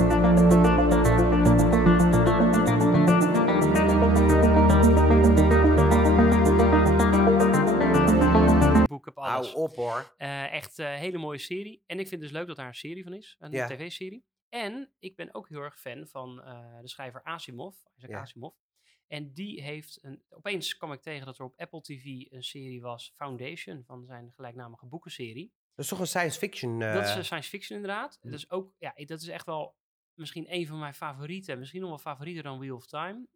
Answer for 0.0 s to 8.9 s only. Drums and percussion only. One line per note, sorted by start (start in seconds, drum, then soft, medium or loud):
0.10 shaker soft
0.37 low woodblock medium
0.37 shaker medium
0.51 shaker medium
0.64 shaker soft
0.91 low woodblock medium
0.91 shaker soft
1.05 shaker medium
1.18 shaker soft
1.45 low woodblock medium
1.45 shaker soft
1.59 shaker medium
1.73 shaker soft
2.00 shaker soft
2.13 shaker medium
2.27 shaker soft
2.40 low woodblock medium
2.53 shaker soft
2.67 shaker medium
2.80 shaker soft
3.08 low woodblock soft
3.08 shaker soft
3.21 shaker medium
3.35 shaker soft
3.62 shaker soft
3.75 shaker medium
3.89 shaker soft
4.16 shaker soft
4.29 shaker medium
4.43 shaker soft
4.70 low woodblock medium
4.70 shaker soft
4.83 shaker medium
4.97 shaker soft
5.24 low woodblock soft
5.24 shaker soft
5.37 shaker medium
5.51 shaker soft
5.78 low woodblock medium
5.78 shaker soft
5.92 shaker medium
6.05 shaker soft
6.32 shaker soft
6.45 shaker medium
6.59 shaker soft
6.86 shaker soft
7.00 shaker medium
7.13 shaker soft
7.40 low woodblock soft
7.40 shaker soft
7.54 shaker medium
7.67 shaker soft
7.94 shaker soft
8.08 shaker medium
8.21 shaker soft
8.48 shaker soft
8.62 shaker medium
8.75 shaker soft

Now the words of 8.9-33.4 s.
boek, ik heb alles. Hou op hoor. Eh, echt een hele mooie serie. En ik vind het dus leuk dat daar een serie van is. Een Ja. tv-serie. En ik ben ook heel erg fan van eh, de schrijver Asimov. Isaac Ja. Asimov. En die heeft een... Opeens kwam ik tegen dat er op Apple TV een serie was, Foundation, van zijn gelijkname boekenserie. Dat is toch een science fiction... eh, Dat is een science fiction inderdaad. hm. Dat is ook, ja, dat is echt wel misschien een van mijn favorieten. Misschien nog wel favorieter dan Wheel of Time.